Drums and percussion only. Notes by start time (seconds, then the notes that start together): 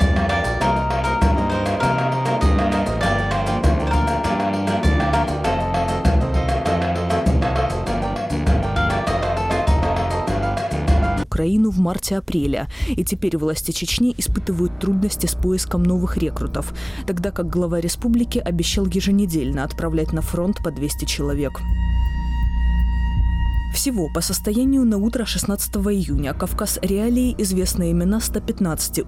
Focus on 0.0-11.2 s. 0.01 pandeiro, maracas, surdo
0.16 pandeiro, tamborim, maracas
0.30 pandeiro, tamborim
0.44 pandeiro, maracas
0.61 pandeiro, tamborim, maracas, surdo
0.76 pandeiro, maracas
0.91 pandeiro, tamborim
1.05 pandeiro, maracas
1.22 pandeiro, tamborim, maracas, surdo
1.38 pandeiro, maracas
1.51 pandeiro
1.66 pandeiro, tamborim, maracas
1.83 pandeiro, tamborim, maracas, surdo
1.98 pandeiro, tamborim, maracas
2.12 pandeiro
2.26 pandeiro, tamborim, maracas
2.42 pandeiro, maracas, surdo
2.59 pandeiro, tamborim, maracas
2.72 pandeiro, tamborim, maracas
2.86 pandeiro, maracas
3.03 pandeiro, tamborim, maracas, surdo
3.18 pandeiro, maracas
3.32 pandeiro, tamborim
3.47 pandeiro, maracas
3.64 pandeiro, tamborim, maracas, surdo
3.80 pandeiro, maracas
3.93 pandeiro, maracas, surdo
4.07 pandeiro, tamborim, maracas
4.24 pandeiro, tamborim, maracas, surdo
4.40 pandeiro, tamborim, maracas
4.53 pandeiro
4.67 pandeiro, tamborim, maracas
4.84 pandeiro, maracas, surdo
5.00 pandeiro, tamborim, maracas
5.13 pandeiro, tamborim, maracas
5.28 pandeiro, maracas
5.45 pandeiro, tamborim, maracas, surdo
5.60 pandeiro, maracas
5.74 pandeiro, tamborim
5.88 pandeiro, maracas
6.05 pandeiro, tamborim, maracas, surdo
6.21 pandeiro, maracas
6.34 pandeiro, surdo
6.49 pandeiro, tamborim, maracas
6.66 pandeiro, tamborim, maracas, surdo
6.82 pandeiro, tamborim, maracas
6.96 pandeiro
7.10 pandeiro, tamborim, maracas
7.26 pandeiro, maracas, surdo
7.42 pandeiro, tamborim, maracas
7.56 pandeiro, tamborim
7.70 pandeiro, maracas
7.87 pandeiro, tamborim, maracas, surdo
8.02 pandeiro, maracas
8.16 pandeiro, tamborim
8.30 pandeiro, maracas
8.47 pandeiro, tamborim, maracas, surdo
8.63 pandeiro, maracas
8.76 pandeiro, surdo
8.90 pandeiro, tamborim, maracas
9.07 pandeiro, tamborim, maracas, surdo
9.23 pandeiro, tamborim, maracas
9.37 pandeiro
9.51 pandeiro, tamborim, maracas
9.67 pandeiro, maracas, surdo
9.83 pandeiro, tamborim, maracas
9.96 pandeiro, tamborim
10.11 pandeiro, maracas
10.27 pandeiro, tamborim, maracas, surdo
10.43 pandeiro, maracas
10.57 pandeiro, tamborim, maracas
10.71 pandeiro, maracas
10.88 pandeiro, tamborim, maracas, surdo
11.04 pandeiro, maracas
11.18 pandeiro, maracas